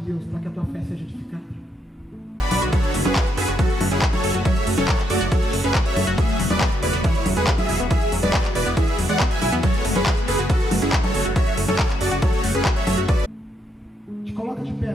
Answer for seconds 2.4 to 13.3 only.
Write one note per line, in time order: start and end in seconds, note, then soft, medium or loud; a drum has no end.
2.40 2.60 D5 medium
2.40 2.60 B5 loud
2.40 closed hi-hat soft
2.51 2.60 B1 medium
2.51 2.58 B4 medium
2.51 open hi-hat loud
2.51 high conga medium
2.62 2.71 B1 medium
2.62 2.69 F#4 loud
2.62 closed hi-hat medium
2.73 2.83 F#3 loud
2.73 2.92 A4 medium
2.73 2.92 C#5 loud
2.73 kick loud
2.73 closed hi-hat soft
2.84 closed hi-hat soft
2.94 3.03 F#1 medium
2.94 3.01 A3 medium
2.94 open hi-hat loud
3.05 3.14 F#1 medium
3.05 3.15 C#4 medium
3.05 3.25 G#4 medium
3.05 3.25 B4 medium
3.05 closed hi-hat soft
3.05 high conga medium
3.16 3.23 F#4 medium
3.16 kick loud
3.16 clap loud
3.16 closed hi-hat soft
3.27 closed hi-hat soft
3.37 3.46 F#1 medium
3.37 3.50 G#4 medium
3.37 3.44 A4 medium
3.37 3.50 B4 medium
3.37 open hi-hat medium
3.48 3.57 F#1 medium
3.48 3.55 F#4 loud
3.48 closed hi-hat soft
3.59 3.69 F#3 loud
3.59 3.79 F#4 medium
3.59 3.79 A4 loud
3.59 kick loud
3.59 closed hi-hat medium
3.70 closed hi-hat soft
3.80 3.90 F#1 medium
3.80 3.87 A3 medium
3.80 open hi-hat loud
3.80 high conga medium
3.91 4.00 F#1 medium
3.91 4.01 C#4 medium
3.91 4.04 E4 medium
3.91 4.04 G#4 medium
3.91 closed hi-hat medium
4.02 4.09 F#4 medium
4.02 kick loud
4.02 clap loud
4.02 closed hi-hat soft
4.13 4.33 A4 medium
4.13 4.33 C#5 medium
4.13 closed hi-hat soft
4.13 high conga medium
4.24 4.33 F#1 medium
4.24 4.30 A4 medium
4.24 open hi-hat medium
4.34 4.44 F#1 medium
4.34 4.41 F#4 loud
4.34 closed hi-hat medium
4.45 4.55 F#3 loud
4.45 4.65 C#5 medium
4.45 4.65 E5 loud
4.45 kick loud
4.45 closed hi-hat medium
4.56 closed hi-hat soft
4.67 4.76 F#1 medium
4.67 4.73 A3 medium
4.67 open hi-hat loud
4.78 4.87 F#1 medium
4.78 4.88 C#4 medium
4.78 4.97 A4 medium
4.78 4.97 C#5 loud
4.78 closed hi-hat medium
4.78 high conga medium
4.88 4.95 F#4 medium
4.88 kick loud
4.88 clap loud
4.88 closed hi-hat soft
4.99 clap soft
4.99 closed hi-hat soft
5.10 5.19 F#1 loud
5.10 5.23 F#4 medium
5.10 5.17 A4 medium
5.10 5.23 D5 medium
5.10 open hi-hat medium
5.21 5.30 F#1 medium
5.21 5.27 F#4 loud
5.21 closed hi-hat medium
5.32 5.42 F#3 loud
5.32 5.51 A4 medium
5.32 5.51 C#5 loud
5.32 kick loud
5.32 closed hi-hat medium
5.42 closed hi-hat soft
5.53 5.62 F#1 medium
5.53 5.60 A3 medium
5.53 open hi-hat loud
5.64 5.73 F#1 medium
5.64 5.74 C#4 medium
5.64 5.77 G#4 medium
5.64 5.77 B4 medium
5.64 closed hi-hat medium
5.75 5.81 F#4 medium
5.75 kick loud
5.75 clap loud
5.75 closed hi-hat medium
5.86 6.05 C#5 medium
5.86 6.05 E5 loud
5.86 closed hi-hat soft
5.96 6.05 F#1 medium
5.96 6.03 A4 medium
5.96 open hi-hat medium
5.96 high conga medium
6.07 6.16 F#1 medium
6.07 6.14 F#4 loud
6.07 closed hi-hat medium
6.18 6.28 E3 loud
6.18 6.38 G#4 medium
6.18 6.38 E5 loud
6.18 kick loud
6.18 closed hi-hat medium
6.29 closed hi-hat soft
6.39 6.49 E1 loud
6.39 6.46 F#3 medium
6.39 open hi-hat loud
6.50 6.59 E1 medium
6.50 6.60 G#3 medium
6.50 6.70 B4 medium
6.50 6.70 D5 loud
6.50 closed hi-hat medium
6.50 high conga medium
6.61 6.68 B3 medium
6.61 kick loud
6.61 clap loud
6.61 closed hi-hat medium
6.72 closed hi-hat soft
6.82 6.92 E1 medium
6.82 6.89 E4 medium
6.82 6.96 B4 medium
6.82 6.96 D5 medium
6.82 open hi-hat medium
6.93 7.03 E1 medium
6.93 7.00 B3 loud
6.93 closed hi-hat medium
7.04 7.14 E3 loud
7.04 7.24 E4 medium
7.04 7.24 C#5 loud
7.04 kick loud
7.04 closed hi-hat medium
7.15 closed hi-hat soft
7.26 7.35 E1 medium
7.26 7.32 F#3 medium
7.26 open hi-hat loud
7.26 high conga medium
7.36 7.46 E1 medium
7.36 7.47 G#3 medium
7.36 7.50 G#4 medium
7.36 7.50 B4 medium
7.36 closed hi-hat medium
7.47 7.54 B3 medium
7.47 kick loud
7.47 clap loud
7.47 closed hi-hat medium
7.58 7.78 G#4 medium
7.58 7.78 E5 loud
7.58 closed hi-hat soft
7.58 high conga medium
7.69 7.78 E1 medium
7.69 7.76 E4 medium
7.69 open hi-hat medium
7.80 7.89 E1 medium
7.80 7.86 B3 loud
7.80 closed hi-hat medium
7.90 8.01 E3 loud
7.90 8.10 G#4 medium
7.90 8.10 E5 loud
7.90 kick loud
7.90 closed hi-hat medium
8.01 closed hi-hat soft
8.12 8.21 E1 medium
8.12 8.19 F#3 medium
8.12 open hi-hat loud
8.23 8.32 E1 medium
8.23 8.33 G#3 medium
8.23 8.42 B4 medium
8.23 8.42 D5 loud
8.23 closed hi-hat medium
8.23 high conga medium
8.34 8.40 B3 medium
8.34 kick loud
8.34 clap loud
8.34 closed hi-hat medium
8.45 clap soft
8.45 closed hi-hat soft
8.55 8.64 E1 medium
8.55 8.62 E4 medium
8.55 8.68 B4 medium
8.55 8.68 D5 medium
8.55 open hi-hat medium
8.66 8.75 E1 medium
8.66 8.73 B3 loud
8.66 closed hi-hat medium
8.77 8.87 E3 loud
8.77 8.96 G#4 medium
8.77 8.96 E5 loud
8.77 kick loud
8.77 closed hi-hat medium
8.88 closed hi-hat soft
8.98 9.08 E1 medium
8.98 9.05 F#3 medium
8.98 open hi-hat loud
9.09 9.18 E2 medium
9.09 9.19 G#3 medium
9.09 9.22 D5 medium
9.09 9.22 F#5 medium
9.09 closed hi-hat medium
9.20 9.27 B3 medium
9.20 kick loud
9.20 clap loud
9.20 closed hi-hat medium
9.31 9.50 E5 medium
9.31 9.50 G#5 loud
9.31 closed hi-hat soft
9.42 9.51 B1 medium
9.42 9.48 E4 medium
9.42 open hi-hat medium
9.42 high conga medium
9.52 9.62 E2 medium
9.52 9.59 B3 loud
9.52 closed hi-hat medium
9.63 9.73 F#3 loud
9.63 9.83 A4 medium
9.63 9.83 C#5 loud
9.63 kick loud
9.63 closed hi-hat medium
9.74 closed hi-hat soft
9.85 9.94 F#1 medium
9.85 9.91 A3 medium
9.85 open hi-hat loud
9.95 10.05 F#1 medium
9.95 10.06 C#4 medium
9.95 10.15 G#4 medium
9.95 10.15 B4 loud
9.95 closed hi-hat medium
9.95 high conga medium
10.06 10.13 F#4 medium
10.06 kick loud
10.06 clap loud
10.06 closed hi-hat medium
10.17 closed hi-hat soft
10.28 10.37 F#1 loud
10.28 10.41 G#4 medium
10.28 10.35 A4 medium
10.28 10.41 B4 medium
10.28 open hi-hat medium
10.39 10.48 F#1 medium
10.39 10.45 F#4 loud
10.39 closed hi-hat medium
10.50 10.60 F#3 loud
10.50 10.69 F#4 medium
10.50 10.69 A4 loud
10.50 kick loud
10.50 closed hi-hat medium
10.60 closed hi-hat soft
10.71 10.80 F#1 loud
10.71 10.78 A3 medium
10.71 open hi-hat loud
10.71 high conga medium
10.82 10.91 F#1 medium
10.82 10.92 C#4 medium
10.82 10.95 E4 medium
10.82 10.95 G#4 medium
10.82 closed hi-hat medium
10.93 10.99 F#4 medium
10.93 kick loud
10.93 clap loud
10.93 closed hi-hat medium
11.03 11.23 A4 medium
11.03 11.23 C#5 loud
11.03 closed hi-hat soft
11.03 high conga medium
11.14 11.24 F#1 medium
11.14 11.21 A4 medium
11.14 open hi-hat loud
11.25 11.34 F#1 medium
11.25 11.32 F#4 loud
11.25 closed hi-hat medium
11.36 11.46 F#3 loud
11.36 11.55 C#5 medium
11.36 11.55 E5 loud
11.36 kick loud
11.36 closed hi-hat medium
11.47 closed hi-hat soft
11.57 11.67 F#1 medium
11.57 11.64 A3 medium
11.57 open hi-hat loud
11.68 11.78 F#1 medium
11.68 11.78 C#4 medium
11.68 11.88 A4 medium
11.68 11.88 C#5 loud
11.68 closed hi-hat medium
11.68 high conga medium
11.79 11.86 F#4 medium
11.79 kick loud
11.79 clap loud
11.79 closed hi-hat medium
11.90 clap soft
11.90 closed hi-hat soft
12.00 12.10 F#1 loud
12.00 12.14 F#4 medium
12.00 12.07 A4 medium
12.00 12.14 D5 medium
12.00 open hi-hat medium
12.11 12.21 F#1 medium
12.11 12.18 F#4 loud
12.11 closed hi-hat medium
12.22 12.32 F#3 loud
12.22 12.42 A4 medium
12.22 12.42 C#5 loud
12.22 kick loud
12.22 closed hi-hat medium
12.33 closed hi-hat soft
12.44 12.53 F#1 medium
12.44 12.51 A3 medium
12.44 open hi-hat loud
12.54 12.64 F#1 medium
12.54 12.65 C#4 medium
12.54 12.68 G#4 medium
12.54 12.68 B4 medium
12.54 closed hi-hat medium
12.65 12.72 F#4 medium
12.65 kick loud
12.65 clap loud
12.65 closed hi-hat medium
12.76 12.96 C#5 medium
12.76 12.96 E5 loud
12.76 closed hi-hat soft
12.87 12.96 F#1 medium
12.87 12.94 A4 medium
12.87 open hi-hat medium
12.87 high conga medium
12.98 13.07 F#1 medium
12.98 13.04 F#4 loud
12.98 closed hi-hat medium
13.08 13.19 F#3 loud
13.08 13.26 B4 medium
13.08 13.26 D5 loud
13.08 kick loud
13.08 closed hi-hat medium
13.19 closed hi-hat soft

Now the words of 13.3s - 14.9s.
Te coloca de pé